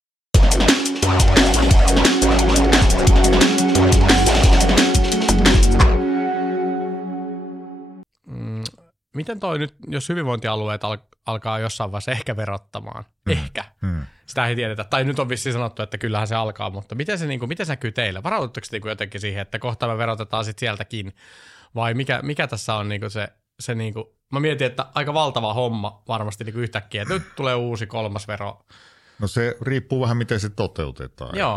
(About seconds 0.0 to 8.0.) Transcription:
0.34 F#1 F#3 C#4 G#4, kick, closed hi-hat, ride
0.43 snare
0.50 F#4, closed hi-hat, ride, shaker
0.60 snare
0.68 snare, closed hi-hat, ride
0.77 snare
0.86 closed hi-hat, ride, shaker
0.94 snare
1.02 F#2 F#5, closed hi-hat, ride
1.19 kick, snare, closed hi-hat, ride, shaker
1.28 ride
1.36 F#1, snare, closed hi-hat, open hi-hat
1.45 snare, shaker
1.54 A1, closed hi-hat, ride, shaker
1.62 snare
1.70 F#1, kick, closed hi-hat, ride
1.79 ride
1.88 closed hi-hat, ride, shaker
1.96 snare
2.05 snare, closed hi-hat, ride
2.22 G#1, closed hi-hat, ride, shaker
2.30 snare
2.39 closed hi-hat, ride
2.48 snare
2.56 closed hi-hat, ride, shaker
2.64 ride
2.73 snare, closed hi-hat, ride
2.82 kick, snare, shaker
2.90 closed hi-hat, ride, shaker
2.99 shaker
3.07 F#1 F#3, kick, closed hi-hat, ride
3.16 snare
3.24 F#3, closed hi-hat, ride, shaker
3.33 snare
3.41 G#3, snare, closed hi-hat, ride
3.49 snare
3.58 F#3, closed hi-hat, ride, shaker
3.67 snare
3.75 F#2 F#4, closed hi-hat, ride
3.92 G#3, kick, snare, closed hi-hat, ride, shaker
4.01 ride
4.09 F#1 F#4, snare, closed hi-hat, open hi-hat
4.18 snare, shaker
4.26 A1, snare, closed hi-hat, ride, shaker
4.35 snare, ride
4.43 F#1 C#4, kick, snare, closed hi-hat, ride
4.52 snare, ride
4.61 F#3, closed hi-hat, ride, shaker
4.69 snare
4.78 C#4, snare, closed hi-hat, ride
4.95 F#3, kick, closed hi-hat, ride, shaker
5.03 snare
5.12 A3, closed hi-hat, ride
5.20 snare
5.28 F#1 G#3, closed hi-hat, ride, shaker
5.38 ride
5.46 F#3, snare, closed hi-hat, ride
5.54 kick, snare, shaker
5.63 closed hi-hat, shaker
5.71 shaker
5.80 F#1 F#3 C#4, kick, clap
5.85 F#4
5.90 F#5

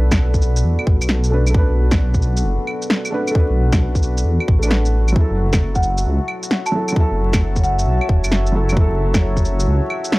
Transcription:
Already playing: B1 A3 B3 D4 F#4 A4 B4 D5
0.12 kick, snare, claves, shaker
0.34 kick, shaker
0.42 shaker
0.56 shaker
0.64 E2
0.79 claves
0.87 A1, kick
1.01 B1, claves, shaker
1.09 snare
1.24 shaker
1.30 A3 D4 B4
1.47 A3, claves, shaker
1.54 D4 B4, kick
1.70 B1
1.91 kick, snare, claves, shaker
2.14 kick, shaker
2.22 shaker
2.37 shaker
2.45 F#1
2.67 claves
2.82 shaker
2.90 snare
3.05 claves, shaker
3.10 A3 D4 B4
3.27 A3, claves, shaker
3.35 D4, kick
3.39 B4
3.50 B1
3.73 kick, snare, claves, shaker
3.95 kick, shaker
4.03 shaker
4.18 shaker
4.25 E2
4.40 claves
4.48 A1, kick
4.59 A3, claves, shaker
4.63 D4 B4
4.71 snare
4.85 shaker
5.08 claves, shaker
5.12 F#3 E4, kick
5.20 A4
5.30 F#1
5.53 E5, kick, snare, claves, shaker
5.64 C#5
5.75 F#5, kick, shaker
5.83 shaker
5.98 shaker
6.06 C#2
6.28 claves
6.43 shaker
6.51 snare
6.66 A5, claves, shaker
6.72 F#3 E4 A4
6.88 claves, shaker
6.92 F#3 A5, kick
6.97 E4 A4
7.11 F#1
7.33 kick, snare, claves, shaker
7.56 kick, shaker
7.64 F#5, shaker
7.79 shaker
7.87 B1
8.01 claves
8.09 E1, kick
8.24 F#1, claves, shaker
8.32 snare
8.46 shaker
8.52 F#3 E4 A4
8.69 F#3, claves, shaker
8.77 E4, kick
8.81 A4
8.92 F#1
9.14 kick, snare, claves, shaker
9.37 kick, shaker
9.45 shaker
9.60 shaker
9.68 C#2 B5
9.90 claves
10.05 shaker
10.12 snare

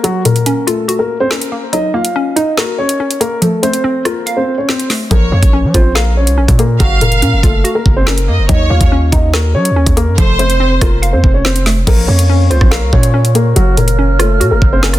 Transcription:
0.03 F#3 F#4, closed hi-hat
0.25 A#2 A#3 A#4, closed hi-hat
0.36 closed hi-hat
0.46 C#4, closed hi-hat
0.67 A3 F4 A4, closed hi-hat
0.88 F#4, closed hi-hat
0.99 A#3 A#4
1.20 C4 C5
1.30 A#3 C#4, snare
1.42 closed hi-hat
1.52 A#3
1.73 F#3 D#4 D#5, closed hi-hat
1.94 A#3 F4 F5
2.05 closed hi-hat
2.16 C#4
2.36 D#4 D#5, closed hi-hat
2.57 A#3 F#4 A#4, snare
2.78 C#4 C#5
2.89 closed hi-hat
3.00 C#4
3.11 closed hi-hat
3.21 A#3 A#4, closed hi-hat
3.42 F3 A3 A4, closed hi-hat
3.63 A3 C4 C5, closed hi-hat
3.73 closed hi-hat
3.84 C4
4.05 A#3 F4 A#4, cross-stick, closed hi-hat
4.26 F5, closed hi-hat
4.37 C4 C5
4.58 C#4 C#5
4.69 C4 C5, snare
4.80 closed hi-hat
4.90 A3, snare, open hi-hat
5.11 A#1 F3 A#3 A#4 C#5, kick, closed hi-hat
5.32 F2 A#3 C#4 C#5
5.43 A#1, kick, closed hi-hat
5.53 C#4
5.64 F3
5.74 A#1 C4 F4 C5, kick, closed hi-hat
5.95 A#3 A#4 F5, snare
6.17 C#4 C#5
6.27 C2, closed hi-hat
6.38 A#1 C#4
6.48 A#2, kick, closed hi-hat
6.59 A#3 A#4, closed hi-hat
6.80 F#1 F#3 F#4 F5, kick, closed hi-hat
7.01 A#2 A#3 A#4, closed hi-hat
7.12 closed hi-hat
7.22 A#2 C#4, closed hi-hat
7.33 F#1
7.43 F#1 A3 F4 A4, kick, closed hi-hat
7.64 F#4, closed hi-hat
7.75 A#3 A#4
7.86 F#1, kick
7.97 C4 C5
8.06 A#3 C#4 A#4, snare
8.18 closed hi-hat
8.28 F#2 A#3 D#5
8.39 F#1
8.49 D#2 F#3 D#4 C#5 D#5, kick, closed hi-hat
8.70 D#2 A#3 F4 F5
8.81 D#2, kick, closed hi-hat
8.92 C#4
9.12 D#2 D#4 D#5, kick, closed hi-hat
9.34 A#3 F#4 A#4, snare
9.55 F#3 C#4 C#5
9.65 closed hi-hat
9.71 D#2
9.76 C#4
9.86 D#2, kick, closed hi-hat
9.97 A#3 A#4, closed hi-hat
10.08 F#2
10.18 F1 F3 A3 A4 C5, kick, closed hi-hat
10.39 A3 C4 C5, closed hi-hat
10.50 closed hi-hat
10.60 C4
10.81 F1 A#3 F4 A#4, kick, cross-stick, closed hi-hat
11.02 F5, closed hi-hat
11.13 F2 C4 C5
11.24 F1, kick
11.34 C#4 C#5
11.45 C4 C5, snare
11.56 closed hi-hat
11.66 A3, snare, open hi-hat
11.87 A#1 F3 A#3 A#4 C#5 F5 C#6, kick, closed hi-hat, crash
12.08 F2 A#3 C#4 C#5
12.19 closed hi-hat
12.29 C#4
12.50 C#2 C4 F4 C5, closed hi-hat
12.61 A#1, kick, cross-stick
12.71 A#3 A#4 F5, snare
12.82 C2
12.93 A#2 C#4 C#5, kick
13.03 closed hi-hat
13.14 C#4
13.25 closed hi-hat
13.35 A#3 A#4, closed hi-hat
13.56 F#1 F#3 F#4 F5 F6, closed hi-hat
13.77 A#2 A#3 A#4, closed hi-hat
13.88 closed hi-hat
13.99 C#4
14.19 A3 F4 A4, cross-stick, closed hi-hat
14.40 A#2 F#4, closed hi-hat
14.51 F#1 A#3 A#4
14.62 F#1, kick
14.73 C4 C5
14.83 A#3 C#4 A#4, snare
14.93 cross-stick, closed hi-hat

